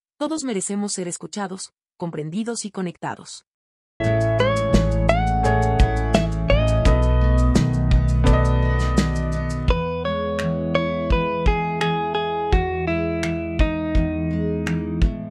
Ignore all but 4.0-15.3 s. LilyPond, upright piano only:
\new Staff \with { instrumentName = "Upright piano" } { \time 4/4 \key e \major \tempo 4 = 85 <a gis' cis''>4. r8 <a gis' cis''>2 | <b a' dis''>2 <b a' d'' dis''>2 | r1 | r1 | }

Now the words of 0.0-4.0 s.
todos merecemos ser escuchados, comprendidos y conectados.